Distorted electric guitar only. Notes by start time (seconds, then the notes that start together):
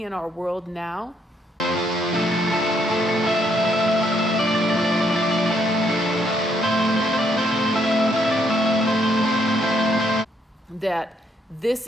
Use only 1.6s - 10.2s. Already playing: F3 C4 F4 A4
1.75 F3 C4 F4 A4
2.13 F3 A3 D4 A4
2.51 F3 A3 D4 A4
2.88 F3 A3 D4 A4
3.25 F3 A3 D4 A4
3.63 F3 A3 D4 A4
4.00 F3 A3 D4 A4
4.38 F3 A3 D4 A4
4.76 F3 A3 D4 A4
5.13 F3 A3 D4 A4
5.51 F3 A3 D4 A4
5.88 F3 A3 D4 A4
6.26 F3 A3 D4 A4
6.62 A3 C4 E4 A4
7.00 A3 C4 E4 A4
7.37 A3 C4 E4 A4
7.74 A3 C4 E4 A4
8.11 A3 C4 E4 A4
8.49 A3 C4 E4 A4
8.86 A3 C4 E4 A4
9.23 A3 C4 E4 A4
9.61 A3 C4 E4 A4
9.98 A3 C4 E4 A4